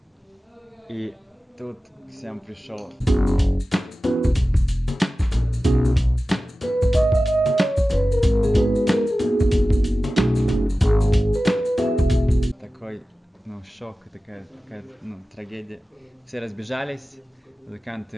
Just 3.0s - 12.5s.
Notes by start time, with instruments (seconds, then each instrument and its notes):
3.07 upright bass F#1, tine electric piano B3 C#4 E4 F#4 G#4, kick, closed hi-hat, maracas
3.27 high conga, maracas
3.38 kick, closed hi-hat, maracas
3.60 maracas
3.71 snare, closed hi-hat, low conga, maracas
3.91 maracas
4.04 tine electric piano B3 C#4 E4 F#4 B4, closed hi-hat, low conga, maracas
4.24 upright bass E1, kick, maracas
4.35 kick, closed hi-hat, high conga, maracas
4.54 kick, maracas
4.68 closed hi-hat, maracas
4.88 closed hi-hat, high conga, maracas
5.00 snare, closed hi-hat, maracas
5.19 kick, snare, maracas
5.32 upright bass A#1, closed hi-hat, low conga, maracas
5.53 maracas
5.64 upright bass B1, tine electric piano B3 C#4 D#4 F#4 G#4, kick, closed hi-hat, maracas
5.85 high conga, maracas
5.96 kick, closed hi-hat, maracas
6.18 maracas
6.29 snare, closed hi-hat, low conga, maracas
6.49 maracas
6.61 vibraphone B4, closed hi-hat, low conga, maracas
6.82 upright bass G#1, kick, maracas
6.93 vibraphone D#5, kick, closed hi-hat, high conga, maracas
7.12 vibraphone E5, kick, maracas
7.26 vibraphone D#5, closed hi-hat, maracas
7.46 closed hi-hat, high conga, maracas
7.58 vibraphone C#5, snare, closed hi-hat, maracas
7.77 kick, maracas
7.90 upright bass F#1, vibraphone B4, closed hi-hat, low conga, maracas
8.12 vibraphone A#4, maracas
8.23 upright bass G#1, kick, closed hi-hat, maracas
8.43 vibraphone G#4, high conga, maracas
8.54 tine electric piano G#3 B3 D#4 F#4 G#4, vibraphone B4, kick, closed hi-hat, maracas
8.75 maracas
8.87 vibraphone A#4, snare, closed hi-hat, low conga, maracas
9.07 vibraphone G#4, maracas
9.19 tine electric piano A#3 B3 D#4 F#4 G#4, closed hi-hat, low conga, maracas
9.40 upright bass F#1, kick, maracas
9.51 kick, closed hi-hat, high conga, maracas
9.70 kick, maracas
9.84 closed hi-hat, maracas
10.04 closed hi-hat, high conga, maracas
10.16 upright bass B1, tine electric piano A3 C#4 D#4 F#4 G#4, snare, closed hi-hat, maracas
10.36 snare, maracas
10.48 upright bass F#1, closed hi-hat, low conga, maracas
10.70 maracas
10.81 upright bass G#1, vibraphone G#4, kick, closed hi-hat, maracas
11.01 high conga, maracas
11.12 kick, closed hi-hat, maracas
11.34 vibraphone B4, maracas
11.45 snare, closed hi-hat, low conga, maracas
11.65 maracas
11.78 tine electric piano B3 E4 F#4 G#4, vibraphone E5, closed hi-hat, low conga, maracas
11.98 upright bass E1, kick, maracas
12.10 kick, closed hi-hat, high conga, maracas
12.29 kick, maracas
12.43 closed hi-hat, maracas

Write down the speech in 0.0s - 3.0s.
И тут всем пришел